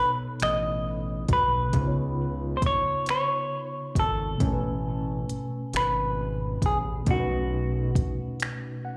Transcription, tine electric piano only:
Already playing: B2 B3 D#4 A4 C#5
1.69 C#3 B3
1.75 D#4 F4
1.81 C5
1.87 C#5
4.35 B2 A3
4.41 C#4 G#5
4.47 A#4
4.53 B4
7.01 B2 A3
7.07 C#4 D#4
7.14 A#4
7.20 B4
8.85 F#5

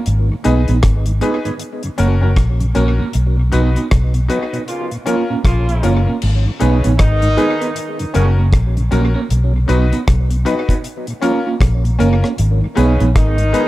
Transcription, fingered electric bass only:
0.07 G#1
0.46 B1
0.69 A#1
0.84 G#1
2.00 F#1
2.37 A#1
2.76 A#1
3.15 B1
3.54 B1
3.92 B1
5.45 A#1
5.85 F#1
6.23 G#1
6.62 B1
6.85 A#1
7.00 G#1
8.16 F#1
8.53 A#1
8.93 A#1
9.31 B1
9.69 B1
10.08 B1
11.61 A#1
12.01 F#1
12.39 G#1
12.78 B1
13.01 A#1
13.16 G#1

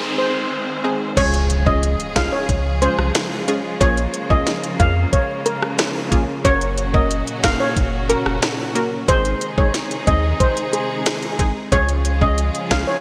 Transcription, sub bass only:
1.17 C#2
2.16 C2
2.49 C#2
2.98 C2
3.81 A#1
4.30 A#1
4.80 F2
6.12 A#1
6.45 F#1
7.44 F1
7.77 F#1
8.26 F1
9.08 G#1
9.58 G#1
10.07 D#2
11.39 G#1
11.72 C#2
12.71 C2

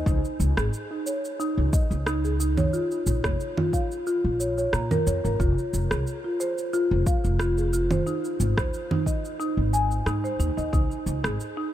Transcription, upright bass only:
0.06 C#2
0.40 C#2
0.57 G#1
1.58 C#2
1.91 C#2
3.06 A#1
3.24 F1
4.24 A#1
4.73 A#2
5.07 F2
5.25 G#1
5.40 F1
5.73 F1
5.91 C2
6.91 F1
7.25 F1
8.40 G#1
8.58 D#2
9.57 G#1
10.06 G#2
10.39 D#2
10.57 D#2
10.73 C#2
11.06 C#2
11.24 G#1

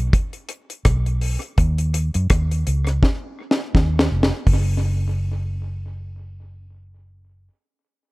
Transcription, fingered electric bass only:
0.86 B1
1.58 D#2
2.15 F#2
2.31 D#2
2.67 C#2
3.75 D#2
4.12 F1
4.47 F#1

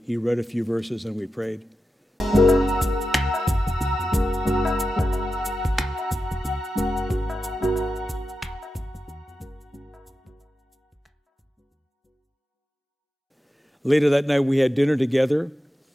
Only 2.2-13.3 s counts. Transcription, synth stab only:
Already playing: G#3 C#4 F#4 A#4
2.33 G#3 C#4 F#4
2.37 A#4
4.12 G#3 C#4 F#4 A#4
4.45 G#3 C#4 F#4 A#4
4.96 G#3 C#4 F#4
5.00 A#4
6.75 G#3 C#4 F#4 A#4
7.09 G#3 C#4 F#4 A#4
7.60 G#3 C#4 F#4
7.64 A#4
9.40 G#3 C#4 F#4 A#4
9.73 G#3 C#4 F#4 A#4
10.25 G#3 C#4 F#4 A#4
11.57 G#3 C#4 F#4 B4
12.03 G#3 C#4 F#4 B4

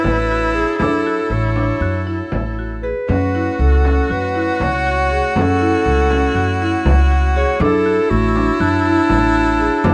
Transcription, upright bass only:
0.05 A1
0.80 F#2
1.30 A1
1.80 F#2
2.32 A1
3.09 F#2
3.59 C#2
4.10 F#2
4.60 C#2
5.36 F#2
5.86 C#2
6.35 F#2
6.85 C#2
7.60 F#2
8.11 A1
8.60 F#2
9.10 A1
9.84 F#2

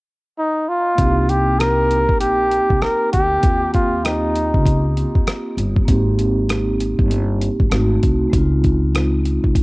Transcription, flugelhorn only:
0.38 D#4
0.69 F4
1.30 G4
1.60 A#4
2.21 G4
2.82 A#4
3.12 G4
3.74 F4
4.05 D#4

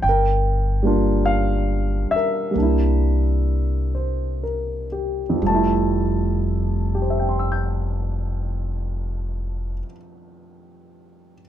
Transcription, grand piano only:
0.02 G5
0.09 A#4
0.83 G3 A#3 D4
0.87 F4
1.26 F5
2.11 E5
2.16 A#4
2.51 G3 A#3
2.58 D4
2.62 E4
3.95 C5
4.43 A#4
4.92 G4
5.29 F2
5.36 F3
5.42 G3
5.47 A3 A5
5.55 E4
6.95 G4
7.02 C5
7.10 E5
7.19 G5
7.29 C6
7.39 E6
7.52 G6

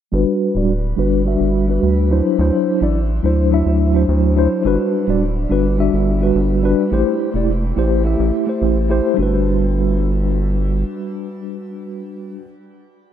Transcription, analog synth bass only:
0.13 G1
0.55 D1
0.98 G1
1.40 G1
1.83 D2
2.39 D2
2.81 A1
3.24 D2
3.66 D2
4.08 D2
4.65 G1
5.08 D1
5.50 G1
5.93 G1
6.35 G1
6.92 A1
7.34 E1
7.77 A1
8.19 A1
8.62 A1
9.18 G1

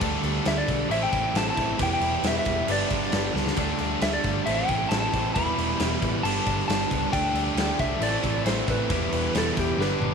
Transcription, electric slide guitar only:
0.48 E5
0.58 D5
0.92 E5
1.03 G5
1.37 A5
1.50 A5
1.83 G5
1.93 G5
2.27 E5
2.39 E5
2.71 D5
4.02 E5
4.13 D5
4.46 E5
4.55 G5
4.89 A5
5.00 A5
5.34 B5
6.23 A5
6.68 A5
7.13 G5
7.80 E5
8.03 D5
8.47 C5
8.70 B4
9.38 A4
9.60 G4
9.82 B4

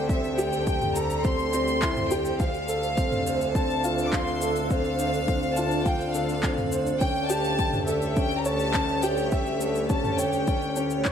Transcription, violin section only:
0.09 E5
0.38 G5
0.97 A#5
1.25 C6
2.12 G5
2.40 F5
3.56 A5
4.06 D6
4.13 C6
4.71 F5
5.56 A5
5.86 G5
6.15 F5
7.02 G5
7.30 A5
7.88 E5
8.17 G5
8.38 A#5
8.46 A5
9.04 G5
9.32 E5
9.90 A5
10.19 G5

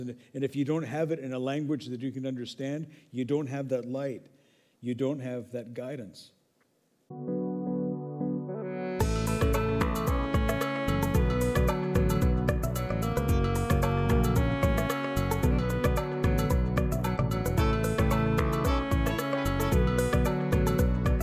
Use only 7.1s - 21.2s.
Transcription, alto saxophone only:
8.47 F#3
8.55 A3
8.63 F#3
9.01 A3
9.28 A3
9.54 A3
10.08 C#4
11.15 B3
11.68 F#3
11.95 F#3
12.76 F#3
13.03 A#3
13.83 A#3
14.36 C#4
15.44 B3
15.52 D4
15.59 B3
15.98 F#3
16.24 F#3
17.05 F#3
17.32 F#3
17.58 A3
18.12 A3
18.66 C#4
19.13 E4
19.19 C#4
19.73 B3
20.27 F#3
20.53 F#3

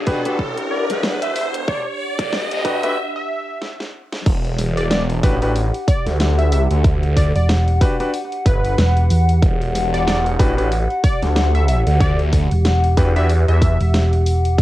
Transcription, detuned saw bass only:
Already playing: B1
0.26 A1
0.90 E1
2.19 E1
2.52 D2
2.65 D2
4.26 E1
5.23 A1
6.06 D2
6.50 C#2
6.71 D2
8.46 G1
9.42 E1
10.39 A1
11.23 D2
11.87 D2
12.97 E2
13.49 E2
14.59 E1

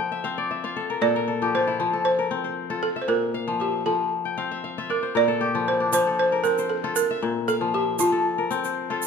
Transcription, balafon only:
Already playing: A4
1.02 D5
1.55 C5
2.05 C5
2.83 A4
3.02 C5
3.08 A#4
3.61 G4
3.86 A4
4.90 A#4
5.17 D5
5.68 C5
5.94 C5
6.19 C5
6.44 A#4
6.69 A4
6.96 A#4
7.48 A4
7.74 G4
8.00 F4

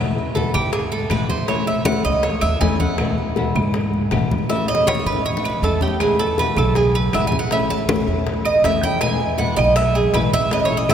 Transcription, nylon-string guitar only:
Already playing: B2 E3 G#3 B3
0.00 E4
0.15 G#3 B3 E4
0.34 B2 E3 G#3 B3 E4
0.53 G#3 B3 E4
0.72 muted nylon-string guitar stroke
1.10 B2 E3 G#3 B3 E4
1.28 G#3 B3 E4
1.47 E3 A3 C#4 E4
1.66 A3 C#4 E4
1.84 E3 A3 C#4 E4
2.04 A3 C#4 E4
2.23 muted nylon-string guitar stroke
2.61 E3 A3 C#4 E4
2.80 A3 C#4 E4
3.00 B2 E3 G#3 B3 E4
3.18 G#3 B3 E4
3.36 B2 E3 G#3 B3 E4
3.55 G#3 B3 E4
3.74 muted nylon-string guitar stroke
4.11 B2 E3 G#3 B3 E4
4.31 G#3 B3 E4
4.49 E3 A3 C#4 E4
4.68 A3 C#4 E4
4.87 E3 A3 C#4 E4
5.06 A3 C#4 E4
5.24 muted nylon-string guitar stroke
5.62 E3 A3 C#4 E4
5.81 A3 C#4 E4
6.00 B2 E3 G#3 B3 E4
6.20 G#3 B3 E4
6.38 B2 E3 G#3 B3 E4
6.57 G#3 B3 E4
6.76 muted nylon-string guitar stroke
7.13 B2 E3 G#3 B3 E4
7.32 G#3 B3 E4
7.50 E3 A3 C#4 E4
7.69 A3 C#4 E4
7.88 E3 A3 C#4 E4
8.07 A3 C#4 E4
8.26 muted nylon-string guitar stroke
8.63 E3 A3 C#4 E4
8.83 A3 C#4 E4
9.01 B2 E3 G#3 B3 E4
9.21 G#3 B3 E4
9.40 B2 E3 G#3 B3 E4
9.59 G#3 B3 E4
9.77 muted nylon-string guitar stroke
10.14 B2 E3 G#3 B3 E4
10.32 G#3 B3 E4
10.51 E3 A3 C#4 E4
10.71 A3 C#4 E4
10.89 E3 A3 C#4 E4

